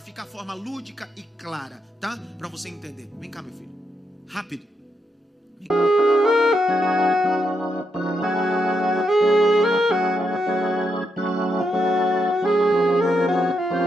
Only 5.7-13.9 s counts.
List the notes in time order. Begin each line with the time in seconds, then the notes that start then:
Already playing: F3 A#3 C#4 D#4 F4
5.70 G#4
5.98 A#3 C#4 D#4 F4 F#4
6.26 A#4
6.53 F#4
6.68 F#3 A#3 C#4 D#4 G#4
6.82 F#4
7.24 F#3 A#3 C#4 D#4 F#4
7.94 F3 A#3 C#4 D#4 F#4
8.21 F#3 A3 C#4 E4 F#4 G#4
9.08 G#4
9.20 F#3 A3 C#4 E4 G#4
9.64 A#4
9.89 F#3 A3 C#4 E4 F#4 G#4
10.19 F#4
10.46 F#3 A3 C#4 E4 G#4
11.16 F#3 A3 C#4 E4 F#4
11.60 F#4
11.73 F#3 A3 C#4 E4 A4
12.42 F#3 A3 C#4 E4 G#4
12.71 F3 A#3 C4 C#4 G#4
13.01 A#4
13.28 F#4
13.58 F4
13.70 F3 A#3 C4 C#4 G4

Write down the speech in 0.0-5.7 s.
ficar forma lúdica e clara, tá? Para você entender. Vem cá, meu filho. Rápido. Vem